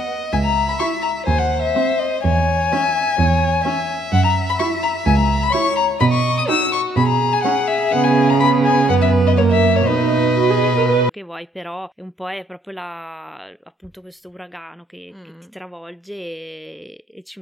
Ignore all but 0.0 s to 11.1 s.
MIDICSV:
0, 0, Header, 1, 5, 480
1, 0, Start_track
1, 0, Key_signature, 5, "major"
1, 0, Tempo, 474308
1, 335, Time_signature, 4, 2, 24, 8
1, 8016, Tempo, 485044
1, 9456, Tempo, 502513
1, 11097, End_track
2, 0, Start_track
2, 0, Title_t, "Violin"
2, 0, Program_c, 0, 40
2, 331, Note_on_c, 0, 80, 65
2, 379, Note_off_c, 0, 80, 0
2, 449, Note_on_c, 0, 82, 55
2, 684, Note_off_c, 0, 82, 0
2, 691, Note_on_c, 0, 83, 50
2, 739, Note_off_c, 0, 83, 0
2, 801, Note_on_c, 0, 85, 59
2, 882, Note_off_c, 0, 85, 0
2, 1032, Note_on_c, 0, 82, 48
2, 1113, Note_off_c, 0, 82, 0
2, 1275, Note_on_c, 0, 80, 48
2, 1400, Note_on_c, 0, 78, 47
2, 1415, Note_off_c, 0, 80, 0
2, 1634, Note_off_c, 0, 78, 0
2, 1640, Note_on_c, 0, 76, 55
2, 2014, Note_on_c, 0, 75, 48
2, 2030, Note_off_c, 0, 76, 0
2, 2263, Note_off_c, 0, 75, 0
2, 2269, Note_on_c, 0, 80, 68
2, 3904, Note_off_c, 0, 80, 0
2, 4170, Note_on_c, 0, 78, 68
2, 4283, Note_off_c, 0, 78, 0
2, 4292, Note_on_c, 0, 82, 59
2, 4373, Note_off_c, 0, 82, 0
2, 4545, Note_on_c, 0, 83, 59
2, 4590, Note_off_c, 0, 83, 0
2, 4647, Note_on_c, 0, 85, 57
2, 4728, Note_off_c, 0, 85, 0
2, 4887, Note_on_c, 0, 82, 60
2, 4968, Note_off_c, 0, 82, 0
2, 5118, Note_on_c, 0, 80, 68
2, 5240, Note_off_c, 0, 80, 0
2, 5245, Note_on_c, 0, 82, 61
2, 5493, Note_on_c, 0, 83, 68
2, 5509, Note_off_c, 0, 82, 0
2, 5589, Note_on_c, 0, 85, 67
2, 5604, Note_off_c, 0, 83, 0
2, 5828, Note_off_c, 0, 85, 0
2, 5834, Note_on_c, 0, 82, 67
2, 5915, Note_off_c, 0, 82, 0
2, 6074, Note_on_c, 0, 83, 75
2, 6124, Note_off_c, 0, 83, 0
2, 6194, Note_on_c, 0, 85, 68
2, 6433, Note_off_c, 0, 85, 0
2, 6459, Note_on_c, 0, 87, 63
2, 6504, Note_off_c, 0, 87, 0
2, 6568, Note_on_c, 0, 88, 73
2, 6803, Note_off_c, 0, 88, 0
2, 6808, Note_on_c, 0, 85, 66
2, 6889, Note_off_c, 0, 85, 0
2, 7046, Note_on_c, 0, 83, 58
2, 7157, Note_off_c, 0, 83, 0
2, 7163, Note_on_c, 0, 82, 61
2, 7417, Note_on_c, 0, 80, 69
2, 7432, Note_off_c, 0, 82, 0
2, 7512, Note_off_c, 0, 80, 0
2, 7518, Note_on_c, 0, 78, 63
2, 7768, Note_on_c, 0, 76, 66
2, 7783, Note_off_c, 0, 78, 0
2, 8014, Note_on_c, 0, 78, 81
2, 8029, Note_off_c, 0, 76, 0
2, 8132, Note_on_c, 0, 80, 64
2, 8147, Note_off_c, 0, 78, 0
2, 8388, Note_on_c, 0, 82, 63
2, 8403, Note_off_c, 0, 80, 0
2, 8486, Note_off_c, 0, 82, 0
2, 8492, Note_on_c, 0, 83, 65
2, 8571, Note_off_c, 0, 83, 0
2, 8730, Note_on_c, 0, 80, 59
2, 8967, Note_off_c, 0, 80, 0
2, 8977, Note_on_c, 0, 78, 70
2, 9024, Note_off_c, 0, 78, 0
2, 9098, Note_on_c, 0, 76, 51
2, 9177, Note_off_c, 0, 76, 0
2, 9350, Note_on_c, 0, 75, 58
2, 9396, Note_off_c, 0, 75, 0
2, 9452, Note_on_c, 0, 73, 56
2, 9501, Note_off_c, 0, 73, 0
2, 9577, Note_on_c, 0, 76, 58
2, 9823, Note_on_c, 0, 73, 51
2, 9837, Note_off_c, 0, 76, 0
2, 9934, Note_on_c, 0, 71, 58
2, 9948, Note_off_c, 0, 73, 0
2, 11097, Note_off_c, 0, 71, 0
2, 11097, End_track
3, 0, Start_track
3, 0, Title_t, "Violin"
3, 0, Program_c, 1, 40
3, 0, Note_on_c, 1, 75, 50
3, 321, Note_on_c, 1, 76, 52
3, 336, Note_off_c, 1, 75, 0
3, 1281, Note_off_c, 1, 76, 0
3, 1287, Note_on_c, 1, 72, 49
3, 2248, Note_off_c, 1, 72, 0
3, 2256, Note_on_c, 1, 73, 52
3, 2749, Note_on_c, 1, 76, 45
3, 2764, Note_off_c, 1, 73, 0
3, 3222, Note_off_c, 1, 76, 0
3, 3229, Note_on_c, 1, 73, 52
3, 3692, Note_off_c, 1, 73, 0
3, 3697, Note_on_c, 1, 76, 57
3, 5568, Note_off_c, 1, 76, 0
3, 5596, Note_on_c, 1, 73, 52
3, 6069, Note_off_c, 1, 73, 0
3, 6077, Note_on_c, 1, 75, 61
3, 6557, Note_on_c, 1, 66, 50
3, 6572, Note_off_c, 1, 75, 0
3, 7048, Note_on_c, 1, 68, 57
3, 7063, Note_off_c, 1, 66, 0
3, 8973, Note_on_c, 1, 71, 51
3, 8988, Note_off_c, 1, 68, 0
3, 9471, Note_on_c, 1, 70, 48
3, 9485, Note_off_c, 1, 71, 0
3, 9932, Note_off_c, 1, 70, 0
3, 9937, Note_on_c, 1, 75, 54
3, 11097, Note_off_c, 1, 75, 0
3, 11097, End_track
4, 0, Start_track
4, 0, Title_t, "Viola"
4, 0, Program_c, 2, 41
4, 809, Note_on_c, 2, 64, 39
4, 890, Note_off_c, 2, 64, 0
4, 1772, Note_on_c, 2, 60, 38
4, 1853, Note_off_c, 2, 60, 0
4, 2755, Note_on_c, 2, 61, 41
4, 2836, Note_off_c, 2, 61, 0
4, 3696, Note_on_c, 2, 61, 37
4, 3777, Note_off_c, 2, 61, 0
4, 4651, Note_on_c, 2, 64, 48
4, 4732, Note_off_c, 2, 64, 0
4, 5603, Note_on_c, 2, 64, 43
4, 5684, Note_off_c, 2, 64, 0
4, 6563, Note_on_c, 2, 63, 45
4, 6644, Note_off_c, 2, 63, 0
4, 7537, Note_on_c, 2, 61, 43
4, 7618, Note_off_c, 2, 61, 0
4, 8028, Note_on_c, 2, 59, 55
4, 8468, Note_off_c, 2, 59, 0
4, 8499, Note_on_c, 2, 59, 54
4, 8966, Note_off_c, 2, 59, 0
4, 8978, Note_on_c, 2, 59, 45
4, 9456, Note_on_c, 2, 58, 40
4, 9470, Note_off_c, 2, 59, 0
4, 9930, Note_on_c, 2, 63, 43
4, 9944, Note_off_c, 2, 58, 0
4, 10363, Note_off_c, 2, 63, 0
4, 10411, Note_on_c, 2, 66, 54
4, 10533, Note_on_c, 2, 68, 49
4, 10547, Note_off_c, 2, 66, 0
4, 10774, Note_off_c, 2, 68, 0
4, 10788, Note_on_c, 2, 70, 50
4, 10833, Note_off_c, 2, 70, 0
4, 10895, Note_on_c, 2, 71, 52
4, 11097, Note_off_c, 2, 71, 0
4, 11097, End_track
5, 0, Start_track
5, 0, Title_t, "Cello"
5, 0, Program_c, 3, 42
5, 335, Note_on_c, 3, 37, 47
5, 711, Note_off_c, 3, 37, 0
5, 1288, Note_on_c, 3, 39, 49
5, 1667, Note_off_c, 3, 39, 0
5, 2267, Note_on_c, 3, 40, 50
5, 2652, Note_off_c, 3, 40, 0
5, 3224, Note_on_c, 3, 40, 56
5, 3599, Note_off_c, 3, 40, 0
5, 4170, Note_on_c, 3, 42, 57
5, 4550, Note_off_c, 3, 42, 0
5, 5123, Note_on_c, 3, 37, 65
5, 5503, Note_off_c, 3, 37, 0
5, 6081, Note_on_c, 3, 47, 64
5, 6461, Note_off_c, 3, 47, 0
5, 7043, Note_on_c, 3, 47, 65
5, 7428, Note_off_c, 3, 47, 0
5, 8020, Note_on_c, 3, 49, 52
5, 8972, Note_on_c, 3, 42, 50
5, 8987, Note_off_c, 3, 49, 0
5, 9925, Note_off_c, 3, 42, 0
5, 9931, Note_on_c, 3, 47, 44
5, 11097, Note_off_c, 3, 47, 0
5, 11097, End_track
0, 0, End_of_file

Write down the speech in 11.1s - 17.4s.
che vuoi, però un po' è proprio la, appunto questo uragano che, mm. che ti travolge e, e, ci